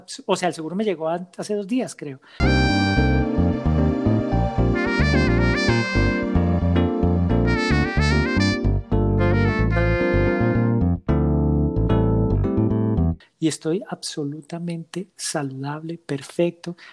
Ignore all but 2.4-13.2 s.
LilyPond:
<<
  \new Staff \with { instrumentName = "Muted trumpet" } { \time 4/4 \key bes \major \tempo 4 = 111 g''4. r2 r8 | r16 f'16 bes'16 d''16 c''16 f'16 bes'16 d''16 c''4 r4 | r4 r16 bes'16 a'16 fis'16 g'16 a'16 bes'16 c''16 d''8 r8 | \key g \dorian r8 f'16 bes'16 a'16 r16 f'2 r8 |
r1 | }
  \new Staff \with { instrumentName = "Tine electric piano" } { \time 4/4 \key bes \major << { r2. ees''8 g''8 | r1 | r1 | \key g \dorian r1 |
r1 | } \\ { <bes c' d' ees' g'>8 r8 <bes c' d' ees' a'>4 r8 <bes c' d' ees' g'>4 r8 | <bes c' d' f' g'>8 r8 <bes c' d' f' g'>4 r8 <bes c' d' f' bes'>4 r8 | <bes c' d' f' a'>8 r8 <bes c' d' f' a'>4 r8 <bes c' d' f' g'>4 r8 | <g bes d' f' a'>4. r8 <g c' d' f' bes'>8 <g c' d' f' bes'>4 r8 |
<f c' d' e' a'>4. <g a c' e' a'>4 <g a c' e' g'>4 r8 | } >> }
  \new Staff \with { instrumentName = "String section" } { \clef bass \time 4/4 \key bes \major << { d''1~ | d''1~ | d''1 | \key g \dorian r1 |
r1 | } \\ { <c bes>1 | g1~ | g1 | r1 |
r1 | } >> }
  \new Staff \with { instrumentName = "Tenor saxophone" } { \clef bass \time 4/4 \key bes \major r1 | r1 | r1 | \key g \dorian r8 f16 bes16 a16 r16 f2 r8 |
r1 | }
  \new Staff \with { instrumentName = "Fingered electric bass" } { \clef bass \time 4/4 \key bes \major c,8 g,8 c,8 r16 f,16 r16 ees,8 r16 a,16 r16 bes,,16 r16 | bes,,16 r8 d,8 bes,,8 r16 bes,16 r16 g,,16 r8 f,8 f,16~ | f,16 r16 f,8 bes,,8 r16 d,16 r16 d,8 r16 g,16 r16 g,,16 r16 | \key g \dorian g,,4~ g,,16 a,,8. r16 g,,16 r16 bes,16 bes,8 f,16 r16 |
d,4~ d,16 a,,16 a,,8. g,,16 r16 a,16 a,8 e,16 r16 | }
>>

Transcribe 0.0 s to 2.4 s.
o sea, el seguro me llegó hace dos días, creo,